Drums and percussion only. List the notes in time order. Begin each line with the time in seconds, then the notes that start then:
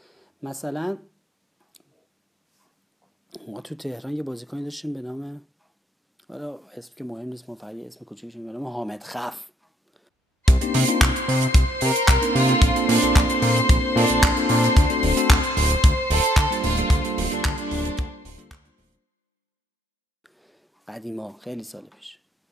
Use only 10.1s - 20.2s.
10.48 kick, closed hi-hat
10.61 closed hi-hat
10.74 open hi-hat
10.88 closed hi-hat
11.01 kick, clap, closed hi-hat
11.16 closed hi-hat
11.29 open hi-hat
11.42 closed hi-hat
11.54 kick, closed hi-hat
11.81 open hi-hat
11.96 closed hi-hat
12.08 kick, clap, closed hi-hat
12.22 closed hi-hat
12.36 open hi-hat
12.49 closed hi-hat
12.62 kick, closed hi-hat
12.76 closed hi-hat
12.89 open hi-hat
13.02 closed hi-hat
13.16 kick, clap, closed hi-hat
13.30 closed hi-hat
13.42 open hi-hat
13.56 closed hi-hat
13.69 kick, closed hi-hat
13.97 open hi-hat
14.09 closed hi-hat
14.23 kick, clap, closed hi-hat
14.37 closed hi-hat
14.49 open hi-hat
14.64 closed hi-hat
14.77 kick, closed hi-hat
14.90 closed hi-hat
15.03 open hi-hat
15.17 closed hi-hat
15.30 kick, clap, closed hi-hat
15.43 closed hi-hat
15.57 open hi-hat
15.70 closed hi-hat
15.84 kick, closed hi-hat
16.11 open hi-hat
16.24 closed hi-hat
16.37 kick, clap, closed hi-hat
16.52 closed hi-hat
16.64 open hi-hat
16.77 closed hi-hat
16.90 kick, closed hi-hat
17.05 closed hi-hat
17.18 open hi-hat
17.31 closed hi-hat
17.44 kick, clap, closed hi-hat
17.58 closed hi-hat
17.71 open hi-hat
17.85 closed hi-hat
17.97 kick, closed hi-hat
18.25 open hi-hat
18.39 closed hi-hat
18.51 kick, clap, closed hi-hat
18.65 closed hi-hat
18.78 open hi-hat
18.92 closed hi-hat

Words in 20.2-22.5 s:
قدیما خیلی سال پیش.